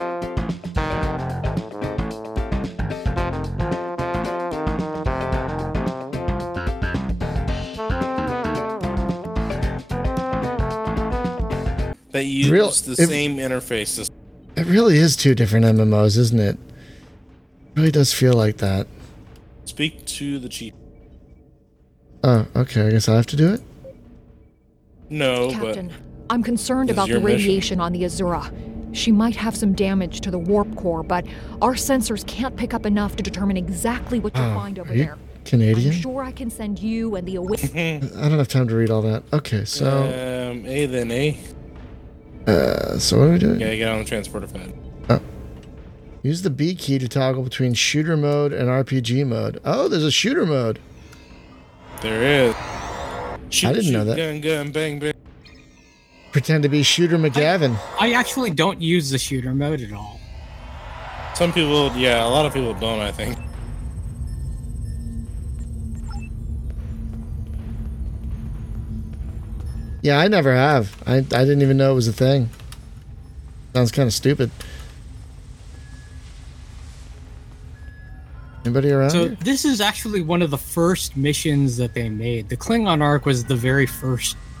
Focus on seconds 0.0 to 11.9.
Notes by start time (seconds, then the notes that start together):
Already playing: F3 C4 G4
0.10 muted hollow-body jazz guitar stroke
0.22 C4 G4 A4 F5, muted slap bass stroke, closed hi-hat, muted conga
0.37 A1, muted hollow-body jazz guitar stroke, kick, snare, closed hi-hat
0.49 muted hollow-body jazz guitar stroke, snare, high conga
0.64 muted hollow-body jazz guitar stroke, snare, closed hi-hat, high conga
0.75 F1 D#3, kick, open hi-hat
0.90 E1 C4 G4 A4 D#5, closed hi-hat
1.01 F1 C4 G4 A4 D#5, kick, closed hi-hat, muted conga
1.17 C3, muted hollow-body jazz guitar stroke, snare, closed hi-hat
1.29 muted hollow-body jazz guitar stroke, closed hi-hat
1.44 G#1 C3 C4 G4 A4 D#5, kick, snare, closed hi-hat
1.56 A2, muted hollow-body jazz guitar stroke, snare, high conga
1.71 G#2, muted hollow-body jazz guitar stroke, closed hi-hat
1.82 C4 G4 A4 D#5, muted slap bass stroke, closed hi-hat, low conga
1.97 A1 A2, muted hollow-body jazz guitar stroke, kick, closed hi-hat
2.10 muted hollow-body jazz guitar stroke, closed hi-hat
2.25 muted hollow-body jazz guitar stroke, closed hi-hat
2.36 C4 G4 A4 F5, muted slap bass stroke, kick, closed hi-hat, muted conga
2.51 C2 C4 G4 A4 D#5, kick, snare, closed hi-hat
2.63 muted hollow-body jazz guitar stroke, muted slap bass stroke, snare, high conga
2.79 G#1, muted hollow-body jazz guitar stroke, kick, closed hi-hat, high conga
2.90 C4 G4 A4 D#5, open hi-hat
3.06 E1 C4 G4 A4 F5, kick, closed hi-hat
3.16 F1 F3 C4 G4 A4 D#5, kick, closed hi-hat, muted conga
3.32 D#3, snare, closed hi-hat
3.44 closed hi-hat, muted conga
3.59 G#1 F3, muted hollow-body jazz guitar stroke, kick, snare, closed hi-hat
3.71 C4 G4 A4 D#5, snare, high conga
3.87 muted hollow-body jazz guitar stroke
3.98 F3 C4 G4 A4 D#5, muted slap bass stroke, closed hi-hat, low conga
4.13 A1, muted hollow-body jazz guitar stroke, closed hi-hat
4.24 F3 C4 G4 A4 D#5, closed hi-hat
4.39 muted hollow-body jazz guitar stroke, closed hi-hat
4.51 D#3 C4 G4 A4 F5, muted slap bass stroke, closed hi-hat, muted conga
4.67 A1, muted hollow-body jazz guitar stroke, kick, snare, closed hi-hat
4.79 D#3, muted hollow-body jazz guitar stroke, snare, high conga
4.94 muted hollow-body jazz guitar stroke, snare, high conga
5.05 F1 C3, kick, open hi-hat
5.21 E1 C4 G4 A4 D#5, closed hi-hat
5.32 F1 C4 G4 A4 D#5, kick, closed hi-hat, muted conga
5.48 D#3, muted hollow-body jazz guitar stroke, snare
5.59 muted hollow-body jazz guitar stroke, closed hi-hat, muted conga
5.75 A1 C3 C4 G4 A4 D#5, kick, snare, closed hi-hat
5.86 muted hollow-body jazz guitar stroke, snare, high conga
6.01 muted hollow-body jazz guitar stroke, closed hi-hat
6.13 F3 C4 G4 A4 D#5, muted slap bass stroke, closed hi-hat, low conga
6.28 C2, muted hollow-body jazz guitar stroke, kick, closed hi-hat
6.40 muted hollow-body jazz guitar stroke, closed hi-hat, low conga
6.54 F2, muted hollow-body jazz guitar stroke, closed hi-hat
6.67 C4 G4 A4 F5, kick, closed hi-hat, muted conga
6.82 F2 C4 G4 A4 D#5, kick, snare, closed hi-hat
6.94 C2, muted hollow-body jazz guitar stroke, snare, high conga
7.09 muted hollow-body jazz guitar stroke, kick, closed hi-hat, high conga
7.20 D#1 C4 G4 A4 D#5, open hi-hat, high conga
7.36 E1 C4 G4 A4 F5, kick, closed hi-hat
7.47 F1 C4 G4 A4 D#5, kick, crash, muted conga
7.63 snare, closed hi-hat
7.74 A3, muted slap bass stroke, closed hi-hat, muted conga
7.90 F2 C4, muted hollow-body jazz guitar stroke, kick, snare, closed hi-hat
8.01 C4 G4 A4 D#5, snare, high conga
8.16 D#2, muted hollow-body jazz guitar stroke, closed hi-hat
8.27 B3 C4 G4 A4, closed hi-hat, low conga
8.32 D#5
8.43 D#2 A3, muted hollow-body jazz guitar stroke, closed hi-hat
8.55 C4 G4 A4 D#5, closed hi-hat, low conga
8.69 muted hollow-body jazz guitar stroke, closed hi-hat
8.81 C2 F3 C4 G4 A4 F5, closed hi-hat, muted conga
8.97 F3, muted hollow-body jazz guitar stroke, kick, snare, closed hi-hat
9.09 muted hollow-body jazz guitar stroke, snare, high conga
9.23 A3, muted hollow-body jazz guitar stroke, high conga
9.36 A1, kick, open hi-hat
9.50 E1 C4 G4 A4 D#5, closed hi-hat
9.61 F1 C4 G4 A4 D#5, kick, closed hi-hat, muted conga
9.77 muted hollow-body jazz guitar stroke, snare, closed hi-hat
9.89 F1 B3, muted hollow-body jazz guitar stroke, closed hi-hat, muted conga
10.04 C4 G4 A4 D#5, kick, snare, closed hi-hat
10.17 muted slap bass stroke, snare, high conga
10.31 A1, muted hollow-body jazz guitar stroke
10.42 B3 C4 G4 A4 D#5, closed hi-hat, low conga
10.57 F1 A3, muted hollow-body jazz guitar stroke, kick, closed hi-hat
10.70 muted hollow-body jazz guitar stroke, muted slap bass stroke, closed hi-hat
10.84 A1, muted hollow-body jazz guitar stroke, closed hi-hat
10.96 A3 C4 G4 A4 F5, kick, closed hi-hat, muted conga
11.10 B3 C4 G4 A4 D#5, kick, snare, closed hi-hat
11.23 muted hollow-body jazz guitar stroke, snare, high conga
11.38 A3, muted hollow-body jazz guitar stroke, kick, high conga
11.50 F1 C4 G4 A4 D#5, open hi-hat
11.66 E1 C4 G4 A4 F5, kick, snare, closed hi-hat
11.78 F1 C4 G4 A4 D#5, kick, closed hi-hat, muted conga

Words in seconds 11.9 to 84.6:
that use Real- the it- same interfaces. it really is two different MMOs, isn't it? It really does feel like that. Speak to the chief. Oh, okay. I guess I have to do it. No, Captain, I'm concerned This about the your mission. radiation on the Azura. She might have some damage to the warp core, but our sensors can't pick up enough to determine exactly what you'll Oh, find over are you there. I'm sure I can send you and the away. I don't have time to read all that. Okay, so um, A then A. uh, so what are we doing? Yeah, you get on the transporter pad. Use the B key to toggle between shooter mode and RPG mode. Oh, there's a shooter mode. There is. Shoot, I didn't know that. Gun, gun, bang, bang. Pretend to be Shooter McGavin. I actually don't use the shooter mode at all. Some people, yeah, a lot of people don't. I think. Yeah, I never have. I, I didn't even know it was a thing. Sounds kind of stupid. Anybody around? So here? this is actually one of the first missions that they made. The Klingon arc was the very first